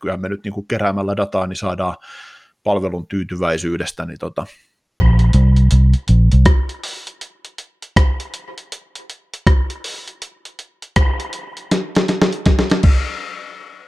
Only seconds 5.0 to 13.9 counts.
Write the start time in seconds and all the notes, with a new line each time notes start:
Already playing: A#1
5.19 closed hi-hat
5.33 C2, closed hi-hat
5.56 closed hi-hat
5.71 C2, closed hi-hat
5.94 closed hi-hat
6.08 A#1, closed hi-hat
6.32 C2, closed hi-hat
6.45 kick, cross-stick, closed hi-hat
6.69 closed hi-hat
6.83 open hi-hat
7.07 closed hi-hat
7.21 closed hi-hat
7.45 closed hi-hat
7.58 closed hi-hat
7.82 closed hi-hat
7.96 kick, cross-stick, closed hi-hat
8.20 closed hi-hat
8.34 closed hi-hat
8.58 closed hi-hat
8.72 closed hi-hat
8.95 closed hi-hat
9.10 closed hi-hat
9.34 closed hi-hat
9.47 kick, cross-stick, closed hi-hat
9.70 closed hi-hat
9.84 open hi-hat
10.08 closed hi-hat
10.22 closed hi-hat
10.45 closed hi-hat
10.59 closed hi-hat
10.82 closed hi-hat
10.96 kick, cross-stick, closed hi-hat
11.20 closed hi-hat
11.33 closed hi-hat
11.57 closed hi-hat
11.71 snare, closed hi-hat
11.95 snare, closed hi-hat
12.08 snare, closed hi-hat
12.22 snare
12.33 closed hi-hat
12.46 kick, snare, closed hi-hat
12.59 snare
12.70 snare, closed hi-hat
12.83 kick, crash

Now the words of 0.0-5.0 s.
Kyllähän me nyt niin kuin keräämällä dataa niin saadaan palvelun tyytyväisyydestä niin tota,